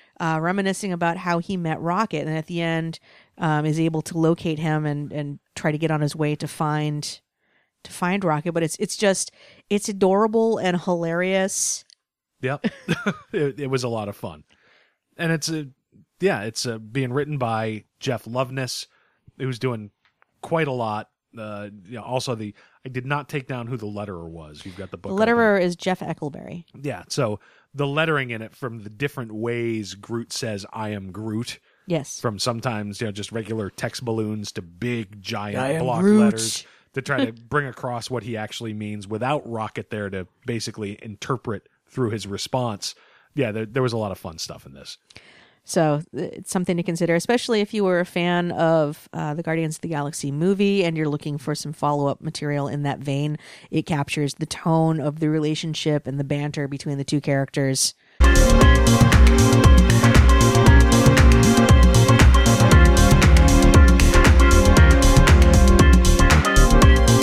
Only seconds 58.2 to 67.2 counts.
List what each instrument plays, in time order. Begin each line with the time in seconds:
Already playing: string section G3 C#4 F4 C5
58.23 clean electric guitar C#4 F4 G4 C5, closed hi-hat
58.34 analog synth bass D#1, analog synth pad A#3 C#4 G4 C5, open hi-hat
58.49 analog synth bass D#1, closed hi-hat
58.60 analog synth bass A#1, string section A#3 G4, clean electric guitar C#4 G4 C5, kick, closed hi-hat
58.75 closed hi-hat
58.86 analog synth bass A#2, muted clean electric guitar stroke, open hi-hat
59.00 analog synth bass A#2, closed hi-hat, high conga, low conga
59.12 analog synth bass A#1, finger snap, kick, clap, closed hi-hat
59.27 finger snap, closed hi-hat
59.37 analog synth bass A#2, analog synth pad A#3 C#4 G4 C5, open hi-hat
59.52 analog synth bass A#2, closed hi-hat
59.63 analog synth bass A#1, clean electric guitar C#4 G4 C5, kick, closed hi-hat
59.78 closed hi-hat, high conga
59.89 analog synth bass A#2, finger snap, muted clean electric guitar stroke, open hi-hat
60.02 analog synth bass A#2, clean electric guitar C#4 G4 C5, clap, closed hi-hat
60.15 analog synth bass A#1, kick, clap, closed hi-hat
60.28 clean electric guitar C#4 G4 C5, closed hi-hat
60.40 analog synth bass A#2, analog synth pad A#3 C#4 G4 C5, open hi-hat
60.55 analog synth bass A#2, closed hi-hat
60.65 analog synth bass A#1, clean electric guitar C#4 G4 A#4, kick, closed hi-hat
60.80 closed hi-hat
60.91 analog synth bass A#2, muted clean electric guitar stroke, open hi-hat
61.05 analog synth bass A#2, closed hi-hat, high conga, low conga
61.18 analog synth bass A#1, finger snap, kick, clap, closed hi-hat
61.32 finger snap, closed hi-hat
61.43 analog synth bass A#2, analog synth pad A#3 C#4 G4 C5, open hi-hat
61.57 analog synth bass A#2, closed hi-hat
61.68 analog synth bass A#1, clean electric guitar C#4 G4 C5, kick, closed hi-hat
61.83 closed hi-hat, high conga
61.94 analog synth bass A#2, muted clean electric guitar stroke, open hi-hat
62.08 analog synth bass A#2, clean electric guitar C#4 G4 C5, closed hi-hat
62.20 analog synth bass A#1, kick, clap, closed hi-hat
62.34 clean electric guitar C#4 G4 C5, closed hi-hat
62.45 analog synth bass A#2, analog synth pad G3 C#4 F4 C5, open hi-hat
62.60 analog synth bass A#2, closed hi-hat
62.71 analog synth bass D#2, string section G3 F4, clean electric guitar C#4 F4 G4 C5, kick, closed hi-hat
62.85 closed hi-hat
62.97 analog synth bass D#1, muted clean electric guitar stroke, open hi-hat
63.11 analog synth bass D#1, closed hi-hat, high conga, low conga
63.22 analog synth bass D#2, finger snap, kick, clap, closed hi-hat
63.37 finger snap, closed hi-hat
63.48 analog synth bass D#1, analog synth pad G3 C#4 F4 C5, open hi-hat
63.62 analog synth bass D#1, closed hi-hat
63.74 analog synth bass D#2, clean electric guitar C#4 F4 G4 C5, kick, closed hi-hat
63.88 closed hi-hat, high conga
64.00 analog synth bass D#1, finger snap, muted clean electric guitar stroke, open hi-hat
64.14 analog synth bass D#1, clean electric guitar C#4 F4 G4 C5, clap, closed hi-hat
64.25 analog synth bass D#2, kick, clap, closed hi-hat
64.39 clean electric guitar C#4 F4 G4 C5, closed hi-hat
64.50 analog synth bass D#1, analog synth pad G3 C#4 F4 C5, open hi-hat
64.65 analog synth bass D#1, closed hi-hat
64.76 analog synth bass D#2, clean electric guitar C#4 F4 G4 A#4, kick, closed hi-hat
64.91 clap, closed hi-hat
65.02 analog synth bass D#1, muted clean electric guitar stroke, open hi-hat
65.16 analog synth bass D#1, closed hi-hat, high conga, low conga
65.28 analog synth bass D#2, finger snap, kick, clap, closed hi-hat
65.42 finger snap, closed hi-hat
65.53 analog synth bass D#1, analog synth pad G3 C#4 F4 C5, kick, open hi-hat
65.68 analog synth bass D#1, closed hi-hat
65.79 analog synth bass D#2, clean electric guitar C#4 F4 G4 C5, kick, closed hi-hat
65.93 closed hi-hat, high conga
66.05 analog synth bass D#1, muted clean electric guitar stroke, open hi-hat
66.19 analog synth bass D#1, clean electric guitar C#4 F4 G4 C5, closed hi-hat
66.31 analog synth bass D#2, clap, closed hi-hat
66.45 clean electric guitar C#4 F4 G4 D#5, closed hi-hat
66.55 analog synth bass D#1, analog synth pad A#3 C#4 G4 C5, open hi-hat
66.70 analog synth bass D#1, closed hi-hat
66.81 analog synth bass A#1, string section A#3 C#4 G4 C6, clean electric guitar C#4 G4 C5, kick, closed hi-hat
66.96 closed hi-hat
67.07 analog synth bass A#2, muted clean electric guitar stroke, open hi-hat